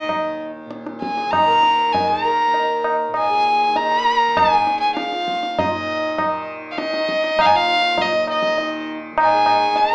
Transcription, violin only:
Already playing: D#5
1.01 G#5
1.31 A#5
1.93 G#5
2.08 A#5
3.18 G#5
3.77 A#5
4.37 G#5
4.81 G#5
4.96 F5
5.59 D#5
6.71 F5
6.78 D#5
7.41 F5
7.46 G#5
7.56 F5
8.02 D#5
8.31 D#5
9.21 G#5
9.78 A#5

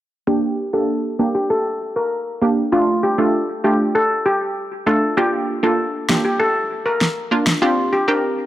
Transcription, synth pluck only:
0.27 A#3 D4 G4
0.73 A#3 D4 G4
1.19 A#3 D4 G4
2.42 A#3 D4 G4
2.72 A3 D4 F4
3.18 A3 D4 F4
3.64 A3 D4 F4
4.86 A3 D4 F4
5.17 A#3 D4 F4
5.63 A#3 D4 F4
6.09 A#3 D4 F4
7.31 A#3 D4 F4
7.62 C4 D4 G4
8.08 C4 D4 G4

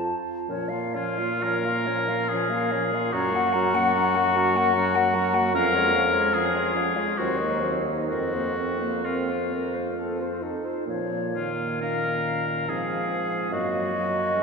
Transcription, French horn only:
Already playing: F4
0.48 F3
0.71 A#3
0.97 F3
1.20 A#3
1.43 F3
1.65 A#3
1.88 F3
2.10 A#3
2.31 F3
2.52 A#3
2.72 F3
2.93 A#3
3.14 F#3
3.33 A#3
3.55 F#3
3.74 A#3
3.95 F#3
4.16 A#3
4.36 F#3
4.56 A#3
4.75 F#3
4.95 A#3
5.14 F#3
5.34 A#3
5.54 F3
5.72 G#3
5.94 F3
6.14 G#3
6.33 F3
6.54 G#3
6.75 F3
6.96 G#3
7.17 F#3
7.40 A#3
7.63 F#3
7.86 A#3
8.10 C4
8.35 A#3
8.58 C4
8.81 A#3
9.06 C4
9.51 F4
10.42 D#4
10.87 F3
11.35 D#3
12.70 F3
13.52 F#3
13.95 F#3
14.37 G#3

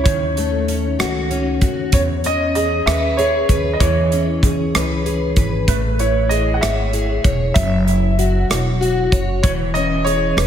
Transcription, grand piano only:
0.04 C#5
1.94 C#5
2.26 D#5
2.55 D#5
2.86 E5
3.17 C#5
3.73 D#5
3.80 C#5
5.68 B4
6.00 C#5
6.29 D#5
6.54 F#5
6.61 E5
7.54 E5
9.43 C#5
9.74 D#5
10.05 C#5

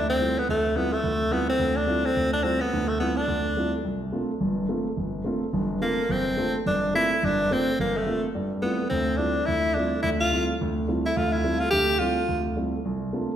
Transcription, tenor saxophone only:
0.10 C4
0.38 B3
0.50 A3
0.77 B3
0.93 A3
1.33 B3
1.50 C4
1.76 D4
2.05 C4
2.33 D4
2.43 C4
2.60 B3
2.88 A3
3.00 B3
3.17 D4
5.82 A#3
6.11 C4
6.67 D4
6.95 E4
7.25 D4
7.53 C4
7.80 A#3
7.97 A3
8.62 B3
8.90 C4
9.17 D4
9.46 E4
9.74 D4
10.03 E4
10.21 F4
11.06 E4
11.17 F4
11.32 E4
11.60 F4
11.71 G4
11.99 F4

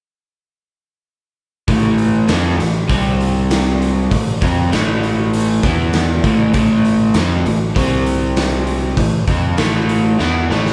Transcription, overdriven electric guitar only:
1.68 A2 E3 A3
2.28 F3 C4 F4
2.58 A2 E3
2.88 C3 G3 C4
4.11 A2 E3
4.41 F3 C4 F4
4.71 A2 E3 A3
5.63 E3 B3 E4
6.24 A2 E3 A3
6.54 A2 E3 A3
7.15 F3 C4 F4
7.46 A2 E3
7.75 C3 G3 C4
8.98 A2 E3
9.28 F3 C4 F4
9.58 A2 E3 A3
10.19 E3 B3 E4
10.50 A2 E3 A3

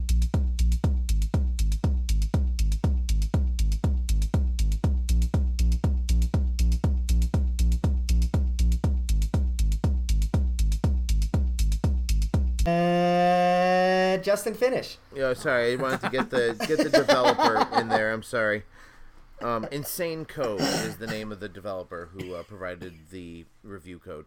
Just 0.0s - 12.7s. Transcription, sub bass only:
0.09 A#1
0.59 A#1
1.09 G#1
1.59 G#1
2.09 G#1
2.59 G#1
3.09 G#1
3.59 G#1
4.09 G#1
4.59 G#1
5.09 A#1
5.59 A#1
6.09 A#1
6.59 A#1
7.09 A#1
7.59 A#1
8.09 A#1
8.59 A#1
9.09 G#1
9.59 G#1
10.09 G#1
10.59 G#1
11.09 G#1
11.59 G#1
12.09 G#1
12.59 G#1

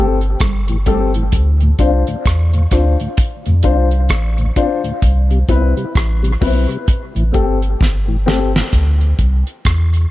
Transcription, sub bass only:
Already playing: G1
0.41 G1
1.33 D2
1.79 C2
2.26 E2
2.72 D2
3.47 F2
3.64 C2
4.11 A1
5.03 C2
5.49 C2
5.96 A1
6.42 B1
7.16 A1
7.35 G1
7.81 G1
8.73 D2
9.19 C2
9.66 E2

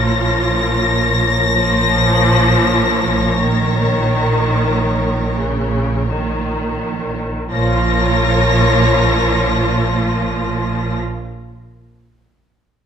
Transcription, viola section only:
Already playing: F3 F4
1.54 F3
3.42 D#3
5.39 C#3
6.09 D#3
7.52 F3 F4

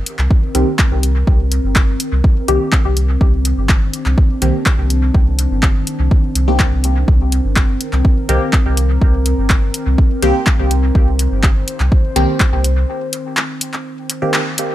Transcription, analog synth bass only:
0.19 C2
0.55 C2
0.91 C2
1.27 C2
1.64 G1
2.12 C2
2.48 C2
2.85 C2
3.21 C2
3.58 G1
4.06 C2
4.42 C2
4.79 C2
5.14 C2
5.51 G1
5.99 C2
6.35 C2
6.72 C2
7.08 C2
7.45 G1
7.93 C2
8.29 C2
8.66 C2
9.01 C2
9.38 G1
9.87 C2
10.23 C2
10.59 C2
10.95 C2
11.32 G1
11.80 C2
12.16 C2
12.53 C2

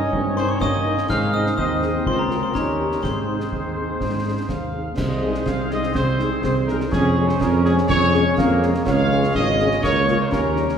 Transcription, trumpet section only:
Already playing: D#5
0.37 C5
0.50 C#5
0.61 D#5
1.10 F5
1.34 D#5
1.58 D#5
2.07 C5
2.19 A#4
2.43 C5
2.55 A#4
3.03 C5
4.49 F5
4.98 D#5
5.47 F5
5.71 D#5
5.95 C5
6.43 C5
6.67 A#4
6.92 G#4
7.28 C5
7.40 A#4
7.64 G#4
7.88 C#5
8.86 F5
9.35 D#5
9.83 C#5
10.21 C5
10.31 A#4

